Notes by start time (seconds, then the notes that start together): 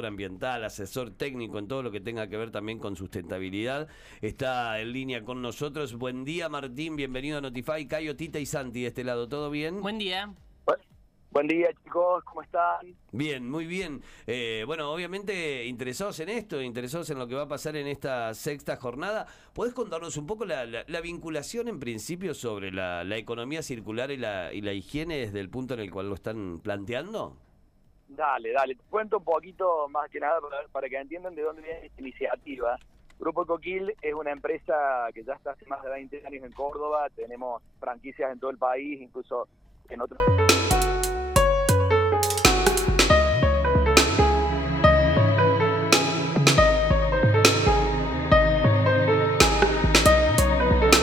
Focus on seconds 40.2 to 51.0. Already playing: B4
40.27 F#2
40.38 A4
40.49 snare, closed hi-hat
40.71 F#1 F#4, closed hi-hat
40.82 closed hi-hat
41.03 closed hi-hat
41.14 C#2
41.36 F#1 C#5, closed hi-hat
41.69 F#2 B4, closed hi-hat
41.90 A4
42.12 G#4
42.23 closed hi-hat
42.30 closed hi-hat
42.38 closed hi-hat
42.45 F#1 F#4, snare, closed hi-hat
42.66 cross-stick, closed hi-hat
42.77 closed hi-hat
42.88 F#1
42.99 snare
43.10 C#2 C#3 E3 E4 D#5
43.32 C#3
43.43 C#2 C#5
43.64 B4
43.75 C#2
43.86 A4
43.97 snare
44.08 G#2
44.19 C#2 G#4
44.84 C#2 D#5
45.06 E2
45.16 G#2 C#5
45.38 B4
45.60 A4
45.93 G#4, snare
46.36 C#3
46.47 snare
46.58 G#1 C3 D#3 D#4 D#5
46.90 G#1 C#5
47.12 C5
47.23 G#2
47.34 A4
47.45 snare
47.67 G#1 G#4
48.10 D#2
48.32 G#1 D#5
48.64 G#2 C#5
48.86 C5
49.08 A4
49.40 G#1 G#4, snare
49.62 cross-stick
49.84 G#1
49.95 snare
50.06 B1 C#3 F#3 B3 D#5, closed hi-hat
50.27 B2
50.38 B1 C#5, closed hi-hat
50.60 B4
50.71 B1
50.82 A4
50.93 snare, closed hi-hat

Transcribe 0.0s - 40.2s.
ambiental, asesor técnico en todo lo que tenga que ver también con sustentabilidad. Está en línea con nosotros. Buen día, Martín. Bienvenido a Notify. Cayo, Tita y Santi de este lado. ¿Todo bien? Buen día. Buen día chicos, ¿cómo están? Bien, muy bien. Eh, bueno, obviamente interesados en esto, interesados en lo que va a pasar en esta sexta jornada. ¿Podés contarnos un poco la, la- la vinculación en principio sobre la, la economía circular y la, y la higiene desde el punto en el cual lo están planteando? Dale, dale, te cuento un poquito más que nada para, para que entiendan de dónde viene esta iniciativa. Grupo Coquil es una empresa que ya está hace más de 20 años en Córdoba, tenemos franquicias en todo el país, incluso en otros